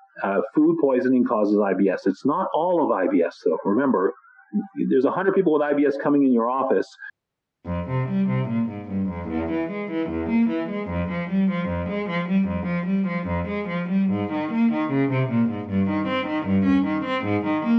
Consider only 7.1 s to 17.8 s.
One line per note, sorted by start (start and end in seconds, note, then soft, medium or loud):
7.65 7.87 F2 medium
7.89 8.09 C3 soft
8.09 8.28 G3 medium
8.29 8.49 C3 medium
8.48 8.68 A#2 medium
8.69 8.88 G#2 soft
8.89 9.09 G2 soft
9.09 9.29 F2 medium
9.29 9.49 E2 medium
9.51 9.70 E3 soft
9.70 9.89 G#3 medium
9.91 10.10 E3 medium
10.10 10.29 E2 medium
10.29 10.49 A#3 medium
10.49 10.69 E3 soft
10.69 10.89 G#3 medium
10.88 11.08 F2 medium
11.10 11.29 F3 medium
11.30 11.49 G3 medium
11.50 11.69 F3 medium
11.68 11.88 F2 medium
11.89 12.08 G#3 medium
12.09 12.28 F3 medium
12.29 12.47 G3 medium
12.47 12.67 F2 medium
12.66 12.86 F3 medium
12.86 13.06 G3 medium
13.07 13.26 F3 medium
13.27 13.47 F2 medium
13.48 13.67 G#3 medium
13.68 13.88 F3 medium
13.89 14.09 G3 medium
14.10 14.30 G#2 medium
14.32 14.51 D#3 medium
14.52 14.71 A#3 medium
14.72 14.91 D#3 medium
14.91 15.10 C#3 medium
15.11 15.30 C3 medium
15.30 15.49 A#2 medium
15.50 15.68 G#2 medium
15.69 15.87 G2 medium
15.89 16.07 D#3 medium
16.08 16.26 C4 medium
16.26 16.45 D#3 medium
16.46 16.64 G2 medium
16.65 16.84 C#4 medium
16.85 17.04 D#3 medium
17.05 17.23 C4 medium
17.24 17.43 G#2 medium
17.46 17.63 D#3 medium
17.65 17.78 A#3 medium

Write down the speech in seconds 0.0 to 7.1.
Uh, food poisoning causes IBS. It's not all of IBS, though. Remember, there's 100 people with IBS coming in your office